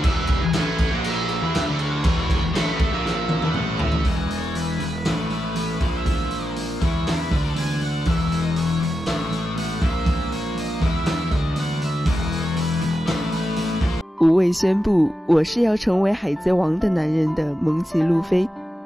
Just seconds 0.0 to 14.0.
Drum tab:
CC |x-x-x-x-x-x-x-x-|x-x-x-x---------|----------------|----------------|
HH |----------------|----------------|o-o-o-o-o-o-o-o-|o-o-o-o-o-o-o-o-|
SD |----o-------o---|----o---o-------|--------o-------|--------o-------|
T1 |----------------|----------oo----|----------------|----------------|
T2 |----------------|------------o---|----------------|----------------|
FT |----------------|--------------oo|----------------|----------------|
BD |o-o---o---------|o-o---o---------|o-------------o-|o-----o---o-----|

CC |----------------|----------------|----------------|
HH |o-o-o-o-o-o-o-o-|o-o-o-o-o-o-o-o-|o-o-o-o-o-o-o-o-|
SD |--------o-------|--------o-------|--------o-------|
T1 |----------------|----------------|----------------|
T2 |----------------|----------------|----------------|
FT |----------------|----------------|----------------|
BD |o-------------o-|o-----o---o-----|o-------------o-|